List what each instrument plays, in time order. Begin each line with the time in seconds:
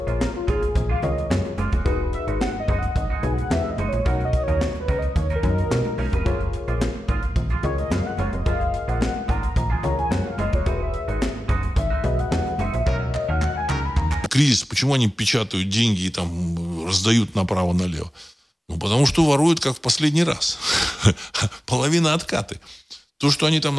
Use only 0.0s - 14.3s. Already playing: fm electric piano F4 G#4 A#4 C#5
0.07 fm bass A#1, clean electric guitar G#3 A#3 F4, closed hi-hat
0.20 soft synth lead A#4, muted clean electric guitar stroke, snare, clap, high conga
0.35 soft synth lead F4, muted clean electric guitar stroke
0.47 fm bass G#1, clean electric guitar G#3 A#3 F4, soft synth lead G#4, kick, closed hi-hat, muted conga
0.62 muted clean electric guitar stroke, closed hi-hat
0.75 fm bass A#1, muted clean electric guitar stroke, kick, closed hi-hat, muted conga, low conga
0.89 clean electric guitar G#3 A#3 F4, soft synth lead F5
1.02 fm bass C#2, fm electric piano F4 G#4 A#4 C#5, soft synth lead D#5, muted clean electric guitar stroke, closed hi-hat, muted conga, low conga
1.17 muted clean electric guitar stroke, closed hi-hat
1.30 fm bass F#2, muted clean electric guitar stroke, snare, clap, high conga
1.45 muted clean electric guitar stroke, closed hi-hat
1.58 fm bass F#1, clean electric guitar G#3 A#3 F4, closed hi-hat, high conga
1.72 fm bass D#1, clean electric guitar G#3 A#3 F#4, kick, closed hi-hat
1.85 fm bass E1, clean electric guitar G#3 D#4 F#4, fm electric piano D#4 F#4 G#4 B4, kick, closed hi-hat, muted conga
2.01 muted clean electric guitar stroke
2.13 soft synth lead E5, muted clean electric guitar stroke, closed hi-hat
2.28 fm bass G#1, clean electric guitar G#3 D#4 F#4, closed hi-hat
2.41 soft synth lead F#5, muted clean electric guitar stroke, snare, clap, high conga
2.55 muted clean electric guitar stroke
2.60 soft synth lead D#5
2.68 fm bass F#1, clean electric guitar G#3 D#4 F#4, kick, closed hi-hat, muted conga
2.78 soft synth lead F#5
2.83 muted clean electric guitar stroke, closed hi-hat
2.96 fm bass G#1, soft synth lead D#5, muted clean electric guitar stroke, kick, closed hi-hat, muted conga, low conga
3.10 clean electric guitar G#3 D#4 F#4
3.15 soft synth lead G#5
3.23 fm bass B1, fm electric piano D#4 F#4 G#4 B4, muted clean electric guitar stroke, closed hi-hat, muted conga
3.33 soft synth lead F#5
3.38 muted clean electric guitar stroke, closed hi-hat
3.50 fm bass E2, soft synth lead E5, snare, clap, high conga
3.65 muted clean electric guitar stroke
3.70 soft synth lead D#5
3.78 fm bass F#1, clean electric guitar G#3 D#4 F#4, closed hi-hat, high conga
3.88 soft synth lead C#5
3.93 fm bass A#1, muted clean electric guitar stroke, closed hi-hat
4.05 fm bass B1, clean electric guitar C#4 D#4 A#4, fm electric piano D#4 F#4 A#4 C#5, soft synth lead F#5, kick, closed hi-hat
4.20 muted clean electric guitar stroke, closed hi-hat
4.25 soft synth lead D#5
4.33 muted clean electric guitar stroke, kick, closed hi-hat
4.43 soft synth lead C#5
4.48 fm bass D#2, clean electric guitar C#4 D#4 A#4, closed hi-hat
4.61 snare, clap, high conga
4.75 muted clean electric guitar stroke, closed hi-hat
4.80 soft synth lead B4
4.88 fm bass C#2, clean electric guitar C#4 D#4 A#4, kick, closed hi-hat, muted conga
4.99 soft synth lead D#5, closed hi-hat
5.03 muted clean electric guitar stroke
5.16 fm bass D#2, soft synth lead C#5, muted clean electric guitar stroke, kick, closed hi-hat, muted conga, low conga
5.30 clean electric guitar C#4 D#4 A#4, closed hi-hat
5.36 soft synth lead A#4
5.43 fm bass F#2, fm electric piano D#4 F#4 A#4 C#5, muted clean electric guitar stroke, kick, closed hi-hat, muted conga, low conga
5.50 fm electric piano D#5
5.58 muted clean electric guitar stroke, closed hi-hat
5.70 fm bass B2, muted clean electric guitar stroke, snare, clap, high conga
5.85 muted clean electric guitar stroke, closed hi-hat, high conga
5.98 fm bass B1, clean electric guitar C#4 D#4 A#4, open hi-hat, high conga
6.13 fm bass F1, clean electric guitar C#4 D#4 B4, kick, closed hi-hat
6.25 fm bass F#1, clean electric guitar G#3 A#3 F4, fm electric piano F4 G#4 A#4 C#5, kick, closed hi-hat, muted conga
6.41 muted clean electric guitar stroke, closed hi-hat
6.53 muted clean electric guitar stroke, closed hi-hat
6.68 fm bass A#1, clean electric guitar G#3 A#3 F4, closed hi-hat
6.81 muted clean electric guitar stroke, snare, clap, high conga
6.96 muted clean electric guitar stroke
7.08 fm bass G#1, clean electric guitar G#3 A#3 F4, kick, closed hi-hat, muted conga
7.23 muted clean electric guitar stroke, closed hi-hat
7.36 fm bass A#1, muted clean electric guitar stroke, kick, closed hi-hat, muted conga, low conga
7.50 clean electric guitar G#3 A#3 F4, closed hi-hat
7.63 fm bass C#2, fm electric piano F4 G#4 A#4 D#5, soft synth lead C#5, muted clean electric guitar stroke, closed hi-hat, muted conga
7.78 soft synth lead D#5, muted clean electric guitar stroke, closed hi-hat
7.90 fm bass F#2, soft synth lead F5, snare, clap, high conga
8.05 soft synth lead F#5, muted clean electric guitar stroke
8.17 fm bass F#1, clean electric guitar G#3 A#3 F4, soft synth lead C#5, closed hi-hat, high conga
8.33 fm bass F1, soft synth lead D#5, muted clean electric guitar stroke, closed hi-hat
8.46 fm bass F#1, clean electric guitar G#3 A#3 F4, fm electric piano F4 G#4 A#4 D#5, soft synth lead F5, kick, closed hi-hat, muted conga
8.60 muted clean electric guitar stroke, closed hi-hat
8.73 muted clean electric guitar stroke, closed hi-hat
8.88 fm bass A#1, clean electric guitar G#3 A#3 F4, soft synth lead F#5, closed hi-hat
9.01 muted clean electric guitar stroke, snare, clap, high conga
9.15 muted clean electric guitar stroke
9.28 fm bass G#1, clean electric guitar G#3 A#3 F4, soft synth lead A#5, kick, closed hi-hat, muted conga
9.43 muted clean electric guitar stroke, closed hi-hat
9.56 fm bass A#1, muted clean electric guitar stroke, kick, closed hi-hat, muted conga, low conga
9.70 clean electric guitar G#3 A#3 F4, soft synth lead G#5
9.83 fm bass C#2, fm electric piano F4 G#4 A#4 C#5, soft synth lead A#5, muted clean electric guitar stroke, closed hi-hat, muted conga, low conga
9.98 soft synth lead G#5, muted clean electric guitar stroke, closed hi-hat
10.10 fm bass F#2, soft synth lead F#5, muted clean electric guitar stroke, snare, clap, high conga
10.26 soft synth lead F5, muted clean electric guitar stroke
10.38 fm bass F#1, clean electric guitar G#3 A#3 F4, soft synth lead D#5, closed hi-hat, high conga
10.53 fm bass D#1, clean electric guitar G#3 A#3 F#4, soft synth lead C#5, kick, closed hi-hat
10.66 fm bass E1, clean electric guitar G#3 D#4 F#4, fm electric piano F#4 G#4 B4 E5, soft synth lead B4, kick, closed hi-hat
10.80 soft synth lead E5, muted clean electric guitar stroke
10.93 muted clean electric guitar stroke, closed hi-hat
11.08 fm bass G#1, clean electric guitar G#3 D#4 F#4, closed hi-hat
11.21 muted clean electric guitar stroke, snare, clap, high conga
11.36 muted clean electric guitar stroke
11.48 fm bass F#1, clean electric guitar G#3 D#4 F#4, kick, closed hi-hat, muted conga
11.63 muted clean electric guitar stroke, closed hi-hat
11.76 fm bass G#1, soft synth lead E5, muted clean electric guitar stroke, kick, closed hi-hat, muted conga, low conga
11.90 clean electric guitar G#3 D#4 F#4
12.04 fm bass B1, fm electric piano F#4 G#4 B4 D#5, closed hi-hat, muted conga
12.18 soft synth lead F#5, muted clean electric guitar stroke, closed hi-hat
12.31 fm bass E2, snare, clap, high conga
12.46 muted clean electric guitar stroke, closed hi-hat
12.58 fm bass F#1, clean electric guitar G#3 D#4 F#4, soft synth lead E5, closed hi-hat, high conga
12.73 fm bass A#1, muted clean electric guitar stroke, closed hi-hat
12.86 fm bass B1, horn section F#3 D#4 A#4, clean electric guitar C#4 D#4 A#4, fm electric piano F#4 A#4 C#5 D#5, kick, clap, muted conga
13.01 muted clean electric guitar stroke
13.14 soft synth lead D#5, muted clean electric guitar stroke, clap
13.28 fm bass D#2, clean electric guitar C#4 D#4 A#4, soft synth lead F#5
13.41 soft synth lead F#5, muted clean electric guitar stroke, clap, high conga
13.56 soft synth lead G#5, muted clean electric guitar stroke
13.68 fm bass C#2, horn section F#3 D#4 A#4, clean electric guitar C#4 D#4 A#4, soft synth lead A#5, clap, muted conga
13.83 soft synth lead B5, muted clean electric guitar stroke
13.96 fm bass D#2, soft synth lead A#5, muted clean electric guitar stroke, kick, clap, muted conga, low conga
14.11 clean electric guitar C#4 D#4 A#4, soft synth lead G#5, clap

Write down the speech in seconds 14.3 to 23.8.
кризис, почему они печатают деньги и там раздают направо-налево? Ну, потому что воруют, как в последний раз. Половина откаты. То, что они там